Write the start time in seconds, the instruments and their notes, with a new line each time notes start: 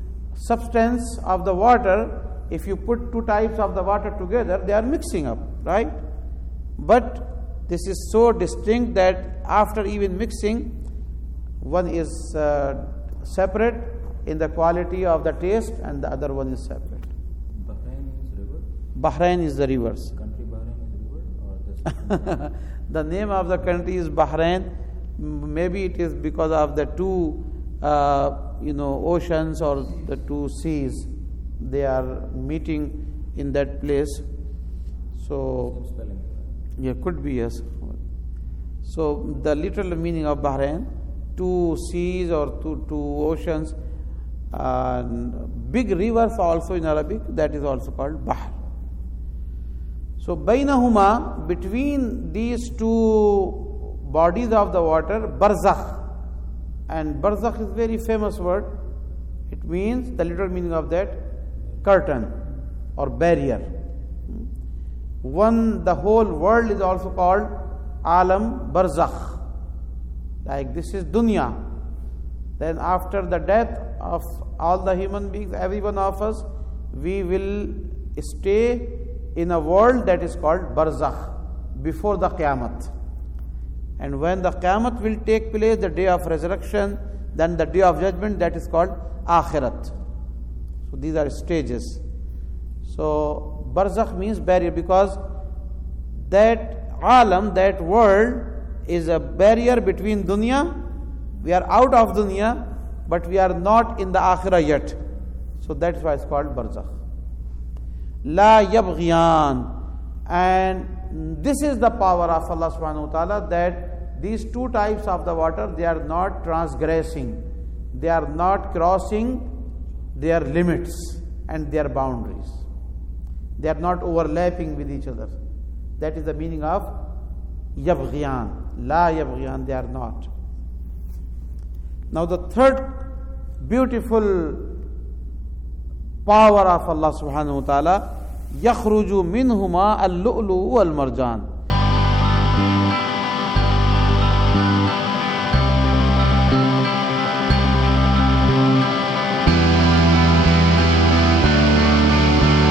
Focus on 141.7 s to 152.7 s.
Already playing: fingered electric bass G1, clean electric guitar G3 B3 D4 E4, glockenspiel G6
141.74 distorted electric guitar G3 B3
141.81 distorted electric guitar G3 B3
141.90 distorted electric guitar G3 B3, clean electric guitar D4
141.98 distorted electric guitar G3 B3
142.05 distorted electric guitar G3 B3
142.14 distorted electric guitar G3 B3
142.21 distorted electric guitar G3 B3, glockenspiel E6
142.26 distorted electric guitar G3 B3, clean electric guitar B3
142.36 distorted electric guitar G3 B3
142.45 distorted electric guitar G3 B3
142.53 distorted electric guitar G3 B3
142.57 fingered electric bass G2, distorted electric guitar G3 B3, clean electric guitar D4
142.68 distorted electric guitar G3 B3
142.76 distorted electric guitar G3 B3
142.85 distorted electric guitar G3 B3
142.91 distorted electric guitar G3 B3, clean electric guitar E4, glockenspiel G6
142.99 distorted electric guitar G3 B3
143.08 distorted electric guitar G3 B3
143.15 distorted electric guitar G3 B3
143.23 distorted electric guitar G3 B3, clean electric guitar B3
143.30 distorted electric guitar G3 B3
143.39 distorted electric guitar G3 B3
143.46 distorted electric guitar G3 B3
143.55 fingered electric bass G1, distorted electric guitar G3 B3, clean electric guitar G3, glockenspiel G6
143.63 distorted electric guitar G3 B3
143.70 distorted electric guitar G3 B3
143.78 distorted electric guitar G3 B3
143.86 distorted electric guitar G3 B3, clean electric guitar D4
143.94 distorted electric guitar G3 B3
144.01 distorted electric guitar G3 B3
144.09 distorted electric guitar G3 B3
144.16 distorted electric guitar G3 B3
144.22 distorted electric guitar G3 B3, clean electric guitar B3, glockenspiel E6
144.32 distorted electric guitar G3 B3
144.39 distorted electric guitar G3 B3
144.46 distorted electric guitar G3 B3
144.54 fingered electric bass G2, distorted electric guitar G3 B3, clean electric guitar D4
144.62 distorted electric guitar G3 B3
144.69 distorted electric guitar G3 B3
144.77 distorted electric guitar G3 B3
144.84 distorted electric guitar G3 B3, clean electric guitar E4, glockenspiel G6
144.92 distorted electric guitar G3 B3
144.99 distorted electric guitar G3 B3
145.07 distorted electric guitar G3 B3
145.14 distorted electric guitar G3 B3
145.20 distorted electric guitar G3 B3, clean electric guitar B3
145.30 distorted electric guitar G3 B3
145.38 distorted electric guitar G3 B3
145.46 distorted electric guitar G3 B3
145.53 fingered electric bass C2, clean electric guitar C3, distorted electric guitar C3 G3, glockenspiel G6
145.61 distorted electric guitar C3 G3
145.68 distorted electric guitar C3 G3
145.76 distorted electric guitar C3 G3
145.84 distorted electric guitar C3 G3, clean electric guitar C4
145.93 distorted electric guitar C3 G3
146.00 distorted electric guitar C3 G3
146.09 distorted electric guitar C3 G3
146.16 distorted electric guitar C3 G3, clean electric guitar B3, glockenspiel E6
146.24 distorted electric guitar C3 G3
146.32 distorted electric guitar C3 G3
146.39 distorted electric guitar C3 G3
146.48 distorted electric guitar C3 G3
146.52 fingered electric bass C3, distorted electric guitar C3 G3, clean electric guitar C4
146.62 distorted electric guitar C3 G3
146.69 distorted electric guitar C3 G3
146.78 distorted electric guitar C3 G3
146.85 distorted electric guitar C3 G3, clean electric guitar E4, glockenspiel G6
146.93 distorted electric guitar C3 G3
147.03 distorted electric guitar C3 G3
147.09 distorted electric guitar C3 G3
147.17 distorted electric guitar C3 G3, clean electric guitar B3
147.25 distorted electric guitar C3 G3
147.33 distorted electric guitar C3 G3
147.41 distorted electric guitar C3 G3
147.50 fingered electric bass C2, distorted electric guitar C3 G3, clean electric guitar C3, glockenspiel G6
147.58 distorted electric guitar C3 G3
147.65 distorted electric guitar C3 G3
147.72 distorted electric guitar C3 G3
147.81 distorted electric guitar C3 G3, clean electric guitar C4
147.89 distorted electric guitar C3 G3
147.95 distorted electric guitar C3 G3
148.04 distorted electric guitar C3 G3
148.12 distorted electric guitar C3 G3
148.16 distorted electric guitar C3, clean electric guitar B3, glockenspiel E6
148.20 distorted electric guitar G3
148.25 distorted electric guitar C3 G3
148.34 distorted electric guitar C3 G3
148.41 distorted electric guitar C3 G3
148.49 fingered electric bass C3, distorted electric guitar C3, clean electric guitar C4
148.53 distorted electric guitar C3 G3
148.61 distorted electric guitar C3 G3
148.68 distorted electric guitar C3 G3
148.75 distorted electric guitar G3
148.79 distorted electric guitar C3, clean electric guitar E4, glockenspiel G6
148.84 distorted electric guitar C3 G3
148.91 distorted electric guitar C3 G3
148.98 distorted electric guitar C3 G3
149.08 distorted electric guitar C3 G3
149.15 distorted electric guitar C3 G3, clean electric guitar B3
149.23 distorted electric guitar C3 G3
149.31 distorted electric guitar C3 G3
149.38 distorted electric guitar C3 G3
149.46 fingered electric bass E2, clean electric guitar E2, distorted electric guitar E3 G3 B3 E4, glockenspiel G6
149.79 clean electric guitar G3, distorted electric guitar G3 B3 E4
150.12 distorted electric guitar E3 G3 B3 E4, clean electric guitar B3, glockenspiel E6
150.45 fingered electric bass E2, clean electric guitar E3, distorted electric guitar E3 G3 B3 E4
150.78 distorted electric guitar E3 G3 B3 E4, clean electric guitar G3, glockenspiel G6
151.10 distorted electric guitar G3 B3 E4, clean electric guitar B3
151.43 fingered electric bass D2, distorted electric guitar D3 F#3 A3 D4, clean electric guitar D3, glockenspiel F#6
151.76 distorted electric guitar F#3 A3 D4, clean electric guitar A3
152.09 distorted electric guitar D3 F#3 A3 D4, clean electric guitar D4, glockenspiel D6
152.42 fingered electric bass D2, clean electric guitar D3, distorted electric guitar D3 F#3 A3 D4